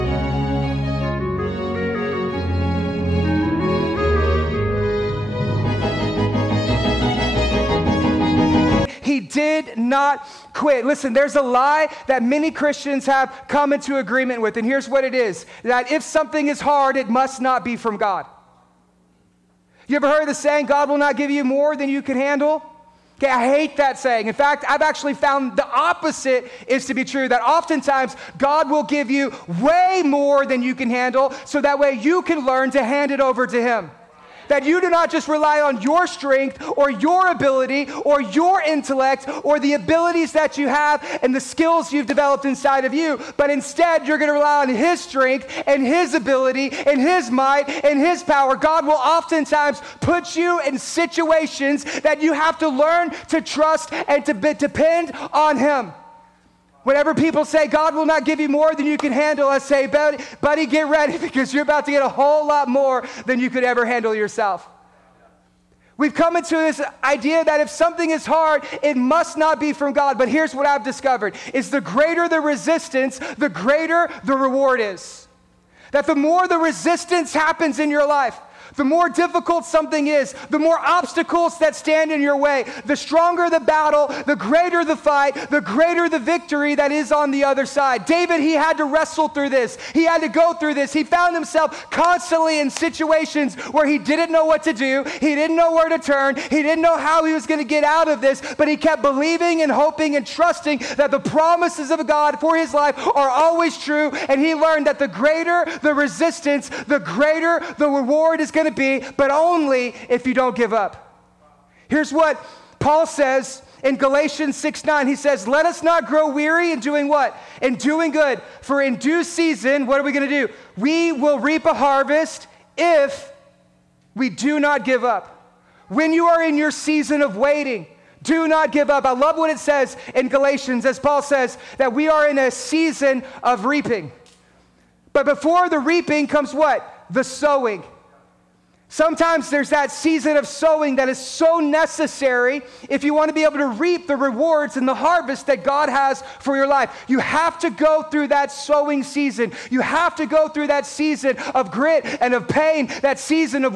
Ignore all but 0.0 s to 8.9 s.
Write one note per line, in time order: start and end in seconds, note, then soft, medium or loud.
0.06 1.01 C#2 soft
0.06 1.01 C#3 soft
0.06 0.62 G#3 soft
0.06 0.62 C#4 medium
0.06 0.62 C#5 soft
0.06 0.62 F#5 soft
0.62 1.00 G#3 soft
0.62 0.71 C#5 medium
0.62 1.00 G#5 soft
0.82 1.00 D#5 medium
1.01 1.18 F4 medium
1.01 1.08 C#5 soft
1.19 1.69 F#1 medium
1.19 1.69 F#2 medium
1.19 1.38 F#4 medium
1.38 1.93 A#3 soft
1.38 1.47 G#4 medium
1.38 1.93 C#5 soft
1.38 1.92 F#5 soft
1.57 1.77 F#4 medium
1.76 2.25 F#1 soft
1.76 2.25 F#2 soft
1.76 1.97 A#4 medium
1.93 2.31 A#3 soft
1.93 2.15 G#4 medium
1.93 2.30 C#5 soft
1.93 2.30 F#5 soft
2.13 2.32 F#4 medium
2.30 2.80 F1 medium
2.30 2.80 F2 medium
2.30 2.48 G#3 soft
2.30 3.04 C#4 medium
2.30 2.48 C#5 soft
2.30 2.48 G#5 soft
2.49 3.03 G#3 soft
2.49 3.03 C#5 soft
2.49 3.03 G#5 soft
2.86 3.34 F1 medium
2.86 3.35 F2 medium
3.04 3.40 G#3 soft
3.04 3.40 C#5 medium
3.04 3.40 G#5 soft
3.23 3.44 D#4 medium
3.41 3.89 E1 medium
3.41 3.90 E2 medium
3.41 3.62 E4 medium
3.59 3.96 G#3 medium
3.59 3.78 F#4 medium
3.59 3.95 C#5 medium
3.59 3.95 G#5 medium
3.79 3.98 E4 medium
3.96 4.46 D#2 medium
3.96 4.14 A#3 medium
3.96 4.18 G#4 medium
3.96 4.14 C#5 medium
3.96 4.14 D#5 medium
4.15 4.52 A#3 soft
4.15 4.34 G4 medium
4.15 4.52 C#5 medium
4.15 4.52 D#5 medium
4.34 4.43 G4 medium
4.52 5.02 G#1 medium
4.52 5.02 G#2 medium
4.52 4.60 G#2 soft
4.52 5.08 G#4 medium
4.72 5.26 G#3 soft
4.72 5.26 B4 soft
4.72 5.27 D#5 soft
4.77 4.83 G#2 soft
4.93 4.99 G#2 soft
5.00 5.07 G#2 soft
5.08 5.59 G#1 medium
5.08 5.15 G#2 medium
5.08 5.59 G#2 medium
5.16 5.22 G#2 medium
5.24 5.30 G#2 medium
5.24 5.64 B4 soft
5.28 5.39 G#2 medium
5.28 5.64 G#3 soft
5.28 5.64 D#5 soft
5.40 5.46 G#2 medium
5.47 5.55 G#2 medium
5.56 5.63 G#2 medium
5.64 5.71 G#1 medium
5.64 5.72 G#2 medium
5.64 5.72 G#3 medium
5.64 7.65 G#3 medium
5.64 5.72 B3 soft
5.64 5.72 D#4 medium
5.64 7.66 D#4 medium
5.64 5.72 G#4 medium
5.64 5.80 B4 medium
5.82 5.89 G#1 medium
5.82 5.89 G#2 soft
5.82 5.89 G#3 soft
5.82 5.89 B3 soft
5.82 5.89 D#4 soft
5.82 5.89 G#4 soft
5.82 5.99 E5 medium
5.99 6.06 G#1 medium
5.99 6.06 G#2 medium
5.99 6.06 G#3 soft
5.99 6.06 B3 soft
5.99 6.06 D#4 soft
5.99 6.06 G#4 soft
5.99 6.17 D#5 medium
6.16 6.23 G#1 medium
6.16 6.23 G#2 medium
6.16 6.23 G#3 medium
6.16 6.23 B3 medium
6.16 6.23 D#4 medium
6.16 6.23 G#4 soft
6.16 6.24 B4 medium
6.33 6.40 G#1 medium
6.33 6.41 G#2 medium
6.33 6.40 G#3 soft
6.33 6.40 B3 soft
6.33 6.40 D#4 medium
6.33 6.40 G#4 medium
6.33 6.51 C#5 medium
6.50 6.58 G#1 medium
6.50 6.57 G#2 medium
6.50 6.57 G#3 soft
6.50 6.57 B3 soft
6.50 6.57 D#4 soft
6.50 6.57 G#4 soft
6.50 6.67 D#5 medium
6.67 6.75 B1 medium
6.67 6.75 B2 medium
6.67 6.75 G#3 medium
6.67 6.74 B3 medium
6.67 6.74 D#4 medium
6.67 6.74 G#4 medium
6.67 7.01 E5 medium
6.83 6.91 B1 medium
6.83 6.92 B2 medium
6.83 6.90 G#3 medium
6.83 6.91 B3 soft
6.83 6.91 D#4 soft
6.83 6.91 G#4 soft
7.01 7.08 B1 medium
7.01 7.08 B2 medium
7.01 7.08 G#3 soft
7.01 7.08 B3 medium
7.01 7.08 D#4 soft
7.01 7.08 G#4 soft
7.01 7.18 F#5 medium
7.18 7.25 B1 medium
7.18 7.25 B2 medium
7.18 7.25 G#3 medium
7.18 7.24 B3 medium
7.18 7.25 D#4 medium
7.18 7.25 G#4 medium
7.18 7.35 E5 medium
7.34 7.42 B1 medium
7.34 7.42 B2 medium
7.34 7.41 G#3 soft
7.34 7.41 B3 medium
7.34 7.42 D#4 medium
7.34 7.42 G#4 medium
7.34 7.52 D#5 medium
7.51 7.59 B1 medium
7.51 7.59 B2 medium
7.51 7.58 G#3 medium
7.51 7.58 B3 medium
7.51 7.59 D#4 medium
7.51 7.59 G#4 medium
7.51 7.69 C#5 medium
7.69 7.76 E1 medium
7.69 7.77 E2 medium
7.69 7.76 G#3 medium
7.69 7.76 B3 medium
7.69 8.85 B3 medium
7.69 7.76 D#4 medium
7.69 8.69 D#4 medium
7.69 7.75 G#4 medium
7.69 7.76 G#4 medium
7.86 7.93 E1 medium
7.86 7.93 E2 medium
7.86 7.93 G#3 medium
7.86 7.93 B3 medium
7.86 7.93 D#4 medium
7.86 7.93 G#4 medium
7.86 8.02 C#5 medium
8.03 8.10 E1 medium
8.03 8.10 E2 medium
8.03 8.10 G#3 medium
8.03 8.10 B3 medium
8.03 8.10 D#4 medium
8.03 8.10 G#4 medium
8.03 8.20 B4 medium
8.20 8.27 E1 medium
8.20 8.26 E2 medium
8.20 8.27 G#3 medium
8.20 8.26 B3 medium
8.20 8.27 D#4 medium
8.20 8.36 G#4 medium
8.20 8.27 G#4 medium
8.36 8.44 E1 medium
8.36 8.43 E2 medium
8.36 8.44 G#3 medium
8.36 8.44 B3 medium
8.36 8.43 D#4 medium
8.36 8.43 G#4 medium
8.36 8.53 A#4 medium
8.53 8.60 E1 medium
8.53 8.60 E2 medium
8.53 8.60 G#3 medium
8.53 8.60 B3 medium
8.53 8.61 D#4 medium
8.53 8.60 G#4 medium
8.53 8.70 B4 medium
8.69 8.77 G#1 medium
8.69 8.77 G#2 medium
8.69 8.85 G#2 medium
8.69 8.77 G#3 medium
8.69 8.77 B3 medium
8.69 8.77 E4 medium
8.69 8.85 E4 medium
8.69 8.77 G#4 medium
8.69 8.85 C#5 medium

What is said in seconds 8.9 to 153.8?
He did not quit. Listen, there's a lie that many Christians have come into agreement with. And here's what it is that if something is hard, it must not be from God. You ever heard the saying, God will not give you more than you can handle? Okay, I hate that saying. In fact, I've actually found the opposite is to be true that oftentimes God will give you way more than you can handle so that way you can learn to hand it over to Him that you do not just rely on your strength or your ability or your intellect or the abilities that you have and the skills you've developed inside of you, but instead you're going to rely on His strength and His ability and His might and His power. God will oftentimes put you in situations that you have to learn to trust and to depend on Him. Whenever people say God will not give you more than you can handle, I say, buddy, buddy, get ready because you're about to get a whole lot more than you could ever handle yourself. We've come into this idea that if something is hard, it must not be from God. But here's what I've discovered is the greater the resistance, the greater the reward is. That the more the resistance happens in your life, the more difficult something is, the more obstacles that stand in your way, the stronger the battle, the greater the fight, the greater the victory that is on the other side. David, he had to wrestle through this. He had to go through this. He found himself constantly in situations where he didn't know what to do, he didn't know where to turn, he didn't know how he was going to get out of this, but he kept believing and hoping and trusting that the promises of God for his life are always true. And he learned that the greater the resistance, the greater the reward is going to be, but only if you don't give up. Here's what Paul says in Galatians 6 9. He says, Let us not grow weary in doing what? In doing good. For in due season, what are we going to do? We will reap a harvest if we do not give up. When you are in your season of waiting, do not give up. I love what it says in Galatians, as Paul says, that we are in a season of reaping. But before the reaping comes what? The sowing. Sometimes there's that season of sowing that is so necessary if you want to be able to reap the rewards and the harvest that God has for your life. You have to go through that sowing season. You have to go through that season of grit and of pain, that season of